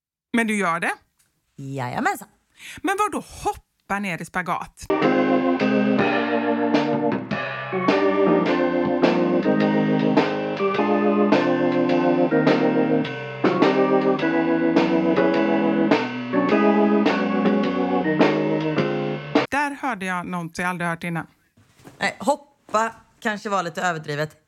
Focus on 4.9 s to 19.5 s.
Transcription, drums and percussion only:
5.02 kick soft
5.02 ride medium
5.59 kick soft
5.59 hi-hat pedal medium
5.59 ride medium
5.98 kick medium
5.98 crash medium
6.74 snare medium
6.74 hi-hat pedal medium
6.93 floor tom medium
7.12 floor tom medium
7.31 kick medium
7.31 crash medium
7.88 kick soft
7.88 snare medium
7.88 hi-hat pedal medium
7.88 ride medium
8.45 kick soft
8.45 snare soft
8.45 ride medium
8.85 kick medium
9.03 kick soft
9.03 snare medium
9.03 hi-hat pedal medium
9.03 ride medium
9.43 ride soft
9.60 kick soft
9.60 ride medium
9.99 ride soft
10.17 kick soft
10.17 snare medium
10.17 hi-hat pedal medium
10.17 ride medium
10.57 ride soft
10.74 kick soft
10.74 ride medium
11.32 kick soft
11.32 snare medium
11.32 hi-hat pedal medium
11.32 ride medium
11.72 ride soft
11.89 kick soft
11.89 ride medium
12.47 kick soft
12.47 snare medium
12.47 hi-hat pedal medium
12.47 ride medium
13.04 kick soft
13.04 ride medium
13.44 snare soft
13.62 kick soft
13.62 snare medium
13.62 hi-hat pedal medium
13.62 ride medium
14.01 ride soft
14.19 kick soft
14.19 ride medium
14.76 kick soft
14.76 snare medium
14.76 hi-hat pedal soft
14.76 ride medium
15.16 ride soft
15.34 kick soft
15.34 ride medium
15.91 kick soft
15.91 snare medium
15.91 hi-hat pedal soft
15.91 ride medium
16.48 kick soft
16.48 ride medium
17.06 kick soft
17.06 snare medium
17.06 hi-hat pedal medium
17.06 ride medium
17.45 ride soft
17.63 kick soft
17.63 ride medium
18.20 kick soft
18.20 snare medium
18.20 hi-hat pedal medium
18.20 ride medium
18.60 ride soft
18.78 kick soft
18.78 ride medium
19.35 kick soft
19.35 snare medium
19.35 hi-hat pedal medium
19.35 ride medium

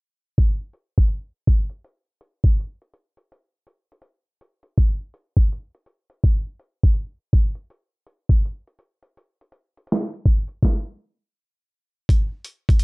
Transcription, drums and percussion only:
0.38 kick loud
0.38 closed hi-hat medium
0.73 closed hi-hat medium
0.98 kick medium
0.98 closed hi-hat soft
1.08 closed hi-hat medium
1.47 kick medium
1.47 closed hi-hat medium
1.70 closed hi-hat soft
1.84 closed hi-hat medium
2.21 closed hi-hat medium
2.44 kick medium
2.44 closed hi-hat soft
2.60 closed hi-hat medium
2.82 closed hi-hat soft
2.94 closed hi-hat medium
3.17 closed hi-hat soft
3.32 closed hi-hat medium
3.67 closed hi-hat medium
3.92 closed hi-hat soft
4.02 closed hi-hat medium
4.41 closed hi-hat medium
4.63 closed hi-hat soft
4.78 kick medium
4.78 closed hi-hat medium
5.14 closed hi-hat medium
5.37 kick medium
5.37 closed hi-hat soft
5.52 closed hi-hat medium
5.75 closed hi-hat soft
5.86 closed hi-hat medium
6.10 closed hi-hat soft
6.24 kick loud
6.24 closed hi-hat medium
6.59 closed hi-hat medium
6.83 kick medium
6.83 closed hi-hat soft
6.94 closed hi-hat medium
7.33 kick medium
7.33 closed hi-hat medium
7.55 closed hi-hat soft
7.70 closed hi-hat medium
8.07 closed hi-hat medium
8.29 kick medium
8.29 closed hi-hat soft
8.46 closed hi-hat medium
8.67 closed hi-hat soft
8.79 closed hi-hat medium
9.03 closed hi-hat soft
9.17 closed hi-hat medium
9.41 closed hi-hat soft
9.52 closed hi-hat medium
9.77 closed hi-hat soft
9.87 closed hi-hat medium
9.92 snare loud
10.14 closed hi-hat soft
10.26 kick medium
10.26 closed hi-hat medium
10.48 closed hi-hat soft
10.63 kick loud
10.63 snare medium
12.09 kick loud
12.09 closed hi-hat medium
12.45 closed hi-hat medium
12.69 kick medium
12.69 closed hi-hat soft
12.79 closed hi-hat medium

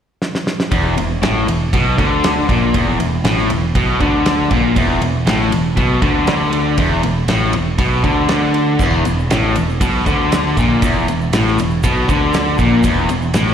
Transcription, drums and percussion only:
0.22 snare medium
0.35 snare medium
0.47 snare medium
0.60 snare loud
0.71 kick loud
0.71 ride loud
0.98 ride medium
1.23 snare loud
1.23 ride loud
1.48 ride medium
1.73 kick loud
1.73 ride loud
1.98 kick loud
1.98 ride medium
2.24 snare loud
2.24 ride loud
2.49 kick loud
2.49 ride medium
2.74 kick loud
2.74 ride medium
3.00 ride medium
3.25 snare loud
3.25 ride loud
3.38 snare soft
3.50 ride medium
3.75 kick loud
3.75 ride medium
4.00 kick loud
4.00 ride medium
4.26 snare loud
4.26 ride loud
4.51 kick loud
4.51 ride medium
4.76 kick loud
4.76 ride medium
5.02 ride medium
5.27 snare loud
5.27 ride loud
5.52 ride medium
5.77 kick loud
5.77 ride loud
6.02 kick loud
6.02 ride medium
6.27 snare loud
6.27 ride loud
6.53 ride medium
6.78 kick loud
6.78 ride loud
7.03 ride medium
7.28 snare loud
7.28 ride loud
7.53 ride medium
7.78 kick loud
7.78 ride medium
8.04 kick medium
8.04 ride medium
8.29 snare loud
8.29 ride medium
8.54 ride medium
8.79 kick loud
8.79 crash medium
8.79 shaker medium
9.05 ride medium
9.05 shaker medium
9.19 shaker soft
9.31 snare loud
9.31 ride medium
9.31 shaker medium
9.55 ride medium
9.55 shaker medium
9.70 shaker soft
9.81 kick loud
9.81 ride loud
9.81 shaker medium
10.06 kick medium
10.06 ride medium
10.06 shaker medium
10.32 snare loud
10.32 ride loud
10.32 shaker medium
10.57 kick loud
10.57 ride medium
10.57 shaker medium
10.82 kick loud
10.82 ride loud
10.82 shaker loud
11.08 ride medium
11.08 shaker medium
11.21 shaker soft
11.33 snare loud
11.33 ride loud
11.33 shaker loud
11.47 snare soft
11.58 ride medium
11.58 shaker medium
11.71 shaker soft
11.83 kick loud
11.83 ride loud
11.83 shaker loud
12.09 kick loud
12.09 ride medium
12.09 shaker medium
12.33 snare loud
12.33 ride medium
12.33 shaker medium
12.58 kick loud
12.58 ride medium
12.58 shaker medium
12.83 kick loud
12.83 ride medium
12.83 shaker loud
13.09 ride medium
13.09 shaker medium
13.22 shaker soft
13.34 snare loud
13.34 ride medium
13.34 shaker medium
13.47 snare soft

